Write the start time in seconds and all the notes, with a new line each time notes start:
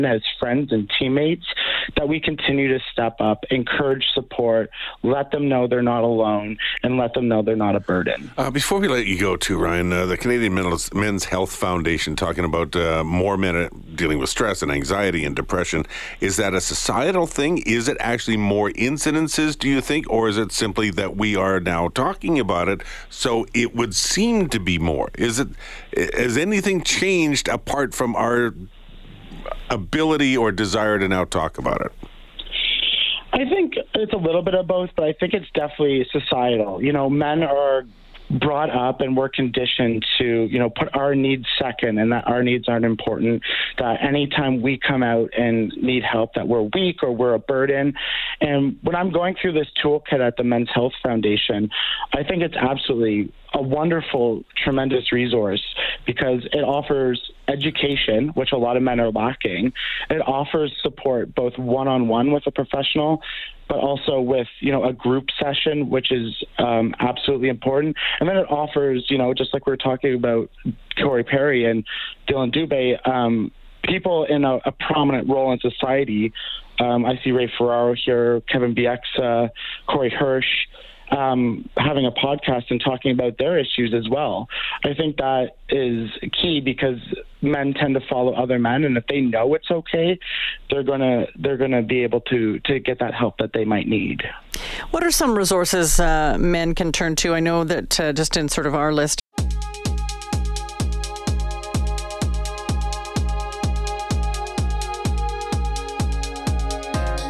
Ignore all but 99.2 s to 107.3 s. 99.38 F4 G#4 G#5, kick, closed hi-hat
99.51 closed hi-hat
99.60 C#5, closed hi-hat
99.74 closed hi-hat
99.85 kick, closed hi-hat
99.92 C6
99.96 D#5, closed hi-hat
100.09 closed hi-hat
100.22 closed hi-hat
100.33 kick, closed hi-hat
100.45 closed hi-hat
100.56 closed hi-hat
100.69 closed hi-hat
100.80 kick, closed hi-hat
100.92 closed hi-hat
101.04 closed hi-hat
101.16 closed hi-hat
101.27 kick, closed hi-hat
101.40 closed hi-hat
101.51 closed hi-hat
101.63 closed hi-hat
101.74 kick, closed hi-hat
101.87 closed hi-hat
101.98 closed hi-hat
102.10 closed hi-hat
102.22 kick, closed hi-hat
102.34 closed hi-hat
102.45 closed hi-hat
102.58 closed hi-hat
102.69 kick, closed hi-hat
102.81 closed hi-hat
102.93 closed hi-hat
103.05 closed hi-hat
103.16 F#4, kick, closed hi-hat
103.29 closed hi-hat
103.39 A#4, closed hi-hat
103.52 closed hi-hat
103.63 kick, closed hi-hat
103.76 closed hi-hat
103.84 F5, closed hi-hat
103.93 G#5
103.99 closed hi-hat
104.11 kick, closed hi-hat
104.23 closed hi-hat
104.34 closed hi-hat
104.47 closed hi-hat
104.58 kick, closed hi-hat
104.70 closed hi-hat
104.81 closed hi-hat
104.94 closed hi-hat
105.05 C#4, kick, closed hi-hat
105.18 closed hi-hat
105.29 closed hi-hat
105.40 D#5, closed hi-hat
105.52 kick, closed hi-hat
105.65 F#5, closed hi-hat
105.76 closed hi-hat
105.88 closed hi-hat
106.00 kick, closed hi-hat
106.12 closed hi-hat
106.23 closed hi-hat
106.36 closed hi-hat
106.47 kick, closed hi-hat
106.59 closed hi-hat
106.71 closed hi-hat
106.83 closed hi-hat
106.94 C#3 C#4 F4 C5 D#5, kick, closed hi-hat, tambourine
107.04 C5, closed hi-hat
107.18 closed hi-hat, tambourine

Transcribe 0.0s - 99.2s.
as friends and teammates, that we continue to step up, encourage support, let them know they're not alone, and let them know they're not a burden. Uh, before we let you go, too, Ryan, uh, the Canadian Men's, Health Foundation talking about uh, more men dealing with stress and anxiety and depression. Is that a societal thing? Is it actually more incidences, do you think, or is it simply that we are now talking about it, so it would seem to be more? Is it has anything changed apart from our ability or desire to now talk about it? I think it's a little bit of both, but I think it's definitely societal. You know, men are brought up and we're conditioned to, you know, put our needs second and that our needs aren't important. That anytime we come out and need help, that we're weak or we're a burden. And when I'm going through this toolkit at the Men's Health Foundation, I think it's absolutely a wonderful, tremendous resource because it offers education, which a lot of men are lacking. It offers support both one on one with a professional, but also with you know a group session, which is um, absolutely important. And then it offers, you know, just like we are talking about Corey Perry and Dillon Dubé, um, people in a, a prominent role in society. Um, I see Ray Ferraro here, Kevin Bieksa, Corey Hirsch um, having a podcast and talking about their issues as well. I think that is key because men tend to follow other men, and if they know it's okay, they're gonna they're gonna be able to to get that help that they might need. What are some resources uh, men can turn to? I know that uh, just in sort of our list